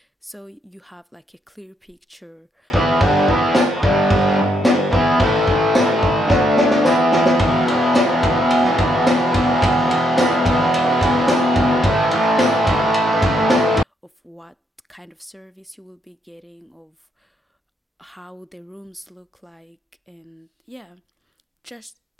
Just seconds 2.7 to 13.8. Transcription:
2.73 distorted electric guitar E3 B3 E4, kick
3.01 distorted electric guitar G2 D3 G3, kick, crash
3.28 distorted electric guitar E3 B3 E4, kick
3.55 muted distorted electric guitar stroke, snare, tambourine, crash
3.82 distorted electric guitar G2 D3 G3, kick
4.10 kick, crash
4.38 distorted electric guitar G2 D3
4.64 distorted electric guitar G2 D3, snare, tambourine, crash
4.91 distorted electric guitar E3 B3 E4, kick
5.20 distorted electric guitar A2 E3 A3, kick, crash
5.47 kick
5.75 snare, tambourine, crash
6.03 kick
6.28 distorted electric guitar D3 A3 D4, kick, snare
6.57 snare
6.71 snare
6.83 distorted electric guitar E3 B3 E4, snare, tambourine
7.12 snare
7.26 snare
7.38 distorted electric guitar E2 B2, kick, ride
7.43 distorted electric guitar E3
7.66 distorted electric guitar E2 B2, ride
7.71 distorted electric guitar E3
7.94 distorted electric guitar E2 B2, snare, ride, tambourine
7.99 distorted electric guitar E3
8.08 distorted electric guitar E3
8.13 distorted electric guitar B2
8.22 distorted electric guitar E2 B2, kick, ride
8.27 distorted electric guitar E3
8.35 distorted electric guitar E3
8.40 distorted electric guitar B2
8.51 ride
8.63 distorted electric guitar E3, snare
8.68 distorted electric guitar B2
8.76 distorted electric guitar E2 B2, kick, ride
8.82 distorted electric guitar E3
8.90 distorted electric guitar E3
8.95 distorted electric guitar B2
9.05 distorted electric guitar E2 B2, snare, ride, tambourine
9.10 distorted electric guitar E3
9.32 distorted electric guitar E2 B2, kick, ride
9.37 distorted electric guitar E3
9.47 distorted electric guitar E3
9.51 distorted electric guitar B2
9.61 distorted electric guitar E2 B2, kick, ride
9.66 distorted electric guitar E3
9.89 distorted electric guitar E2 B2, ride
9.94 distorted electric guitar E3
10.16 distorted electric guitar E2 B2, snare, ride, tambourine
10.21 distorted electric guitar E3
10.30 distorted electric guitar E3
10.35 distorted electric guitar B2
10.44 distorted electric guitar E2 B2, kick, ride
10.49 distorted electric guitar E3
10.58 distorted electric guitar E3
10.62 distorted electric guitar B2
10.74 ride
10.84 distorted electric guitar E3
10.90 distorted electric guitar B2
10.99 distorted electric guitar E2 B2, kick, ride
11.04 distorted electric guitar E3
11.13 distorted electric guitar E3
11.17 distorted electric guitar B2
11.27 distorted electric guitar E2 B2, snare, ride, tambourine
11.32 distorted electric guitar E3
11.55 distorted electric guitar E2 B2, kick, ride
11.60 distorted electric guitar E3
11.69 distorted electric guitar E3
11.74 distorted electric guitar B2
11.83 distorted electric guitar A2 E3, kick, ride
11.88 distorted electric guitar A3
12.10 distorted electric guitar A2 E3, ride
12.15 distorted electric guitar A3
12.38 distorted electric guitar A2 E3, snare, ride, tambourine
12.43 distorted electric guitar A3
12.51 distorted electric guitar A3
12.56 distorted electric guitar E3
12.65 distorted electric guitar A2 E3, kick, ride
12.70 distorted electric guitar A3
12.79 distorted electric guitar A3
12.84 distorted electric guitar E3
12.94 ride
13.07 distorted electric guitar A3
13.12 distorted electric guitar E3
13.21 distorted electric guitar A2 E3, kick, ride
13.26 distorted electric guitar A3
13.35 distorted electric guitar A3
13.40 distorted electric guitar E3
13.49 distorted electric guitar A2 E3, snare, ride, tambourine
13.54 distorted electric guitar A3
13.77 distorted electric guitar A2 E3, kick, ride

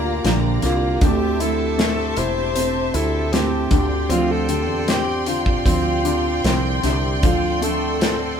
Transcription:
Already playing: fretless electric bass D2, grand piano D3 A#3, steel-string acoustic guitar A#3 D4 G4, alto saxophone F4, string section G4 D5 F5 A#5
0.24 fretless electric bass A#1, grand piano D3, steel-string acoustic guitar D3 F3 A#3 D4 G4, snare, closed hi-hat
0.62 fretless electric bass C2, grand piano A#3, steel-string acoustic guitar A#3 D4 G4, alto saxophone F4, snare, closed hi-hat
1.01 fretless electric bass D2, grand piano D3, steel-string acoustic guitar D3 A3 C4 E4 G4, alto saxophone G4, string section C5 E5 A5, kick, closed hi-hat
1.40 steel-string acoustic guitar D3 A3 C4 E4 G4, grand piano E4, alto saxophone A4, closed hi-hat
1.78 grand piano A3, snare, closed hi-hat
2.17 fretless electric bass E1, steel-string acoustic guitar C4 E4 G4, grand piano E4, alto saxophone C5, closed hi-hat
2.55 steel-string acoustic guitar A3 C4 E4 G4, grand piano C4, closed hi-hat
2.94 fretless electric bass D2, steel-string acoustic guitar C4 E4 G4, grand piano E4, alto saxophone A4, closed hi-hat
3.32 steel-string acoustic guitar D3 A3 C4 E4 G4, grand piano C4, alto saxophone G4, snare, closed hi-hat
3.71 fretless electric bass D2, grand piano D3, steel-string acoustic guitar C4 F4 G4, alto saxophone G4, string section D5 G5 C6, kick, closed hi-hat
4.09 fretless electric bass D2, steel-string acoustic guitar D3 F3 C4 F4 G4, grand piano C4, alto saxophone F4, closed hi-hat
4.31 alto saxophone A4
4.49 grand piano D3, steel-string acoustic guitar D3 C4 F4 G4, closed hi-hat
4.67 fretless electric bass E2
4.87 grand piano C4, alto saxophone G4, snare, closed hi-hat
5.26 grand piano D3, steel-string acoustic guitar C4 F4 G4, alto saxophone F4, closed hi-hat
5.46 kick
5.65 fretless electric bass D2, steel-string acoustic guitar F3 C4 F4 G4, grand piano C4, alto saxophone F4, kick, closed hi-hat
6.04 grand piano D3, steel-string acoustic guitar C4 F4 G4, closed hi-hat
6.44 fretless electric bass C2, steel-string acoustic guitar D3 F3 C4 F4 G4, grand piano C4, snare, closed hi-hat
6.83 fretless electric bass C2, grand piano D3, steel-string acoustic guitar C4 G4, alto saxophone E4, snare, closed hi-hat
7.23 fretless electric bass D2, steel-string acoustic guitar D3 F3 C4 D4 A4, grand piano D3, alto saxophone F4, string section A4, kick, closed hi-hat
7.61 steel-string acoustic guitar D3 F3 C4 D4 A4, grand piano A3, alto saxophone A4, closed hi-hat
8.01 grand piano C4, snare, closed hi-hat

